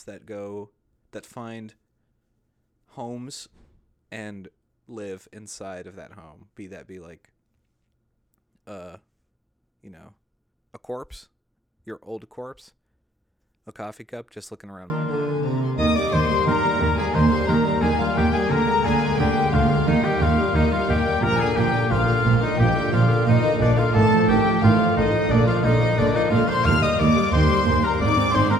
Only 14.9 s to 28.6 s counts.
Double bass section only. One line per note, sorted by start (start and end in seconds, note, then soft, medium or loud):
15.79 15.87 D#2 medium
16.13 16.21 D#2 medium
16.47 16.55 D#2 medium
16.81 16.89 D#2 medium
17.15 17.23 D#2 medium
17.49 17.57 D#2 medium
17.83 17.91 D#2 medium
18.17 18.25 D#2 medium
18.51 18.59 D2 medium
18.85 18.93 D2 medium
19.19 19.27 D2 medium
19.53 19.61 D2 medium
19.87 19.95 D#2 medium
20.20 20.28 D#2 medium
20.54 20.62 D#2 medium
20.89 20.97 D#2 medium
21.23 21.31 A#1 medium
21.57 21.65 A#1 medium
21.91 21.99 A#1 medium
22.25 22.33 A#1 medium
22.60 22.68 A#1 medium
22.94 23.02 A#1 medium
23.28 23.36 A#1 medium
23.61 23.69 A#1 medium
23.95 24.03 A1 medium
24.29 24.37 A1 medium
24.63 24.71 A1 medium
24.96 25.04 A1 medium
25.30 25.38 A#1 medium
25.64 25.72 A#1 medium
25.98 26.06 A#1 medium
26.32 26.40 A#1 medium
26.66 26.74 D#2 medium
27.00 27.08 D#2 medium
27.34 27.42 D#2 medium
27.67 27.75 D#2 medium
28.01 28.09 G#1 medium
28.35 28.43 G#1 medium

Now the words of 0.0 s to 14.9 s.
that go that find homes and live inside of that home. Be that be like uh you know, a corpse, your old corpse, a coffee cup just looking around